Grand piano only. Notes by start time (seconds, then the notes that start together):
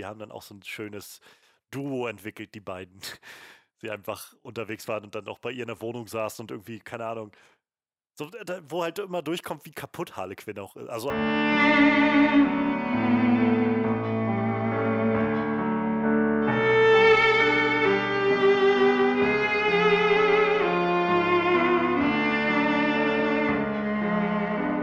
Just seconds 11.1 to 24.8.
11.10 D2
11.52 F#3
11.97 D4
12.45 F#3
12.93 A2
13.38 A3
13.84 A1
14.27 G3
14.72 A3 C#4
15.15 D2
15.58 F#3
16.03 A3 D4
16.48 B1
16.93 G3
17.39 D4
17.85 G3
18.31 B2
18.76 B3
19.21 C#2
19.67 F3
20.16 C#4
20.62 F3
21.08 G#2
21.54 B3
22.00 D2
22.48 F#3
22.95 A3 C#4
23.48 C#2
24.01 F3
24.56 B3 D4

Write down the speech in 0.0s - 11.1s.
haben dann auch so ein schönes Duo entwickelt, die beiden. Sie einfach unterwegs waren und dann auch bei ihr in der Wohnung saßen und irgendwie, keine Ahnung, so, wo halt immer durchkommt, wie kaputt Harlequin auch ist. Also